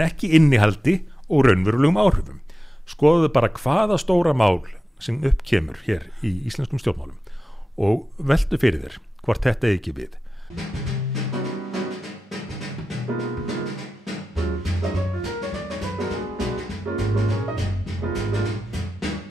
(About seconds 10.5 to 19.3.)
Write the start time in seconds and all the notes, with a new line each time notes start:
10.57 D#3, snare
10.73 C#3, snare
10.85 C3, brush sweep, snare
11.15 snare
11.32 G3 B3 C#4 D#4 F#4, snare
11.44 brush sweep, snare
11.73 G3 B3 C#4 D#4 F#4, snare
11.90 snare
12.02 brush sweep, snare
12.31 snare
12.48 C#3, snare
12.60 brush sweep, snare
12.78 D#3
12.90 B2, snare
13.07 G#3 A#3 B3 D#4 F4
13.19 brush sweep, snare
13.37 C#3
13.48 G#3 A#3 B3 D#4 F4, snare
13.65 snare
13.77 brush sweep, snare
14.07 snare
14.35 D#2 F#3 G#3 C#4 F4, brush sweep, kick, snare
14.65 F2, kick, snare, hi-hat pedal
14.75 snare
14.82 F#3 G#3 C#4 D#4, snare
14.84 D#5, snare
14.94 F#2 C#5, brush sweep, kick, snare
15.13 F4
15.23 D#2 A#4, kick, snare, hi-hat pedal
15.41 C#5, snare
15.52 E2 D5, brush sweep, kick, snare
15.70 C#5, snare
15.81 F#2 B4, kick, snare, hi-hat pedal
15.98 G#3 B3 D4 F#4 A#4, snare
16.10 D2 G#4, brush sweep, kick, snare
16.28 muted upright bass stroke
16.39 B1 G#3 B3 D4 F#4, kick, snare, hi-hat pedal
16.57 muted upright bass stroke, snare
16.69 F#1, brush sweep, kick, snare
16.85 G#3 A#3 C#4 F4
16.98 G#1, kick, snare, hi-hat pedal
17.14 G#3 A#3 C#4 F4, snare
17.28 A#1 C#4 G#4 A#4 C#5, brush sweep, kick, snare
17.48 D#4 D#5
17.57 F#1, kick, snare, hi-hat pedal
17.86 F1, brush sweep, kick, snare
18.02 G#3 B3 D#4 F4
18.15 G#1, kick, snare, hi-hat pedal
18.32 G#3 A#3 D4 F4, snare
18.44 A#1, brush sweep, kick, snare
18.73 F2, kick, snare, hi-hat pedal
19.02 D#2, snare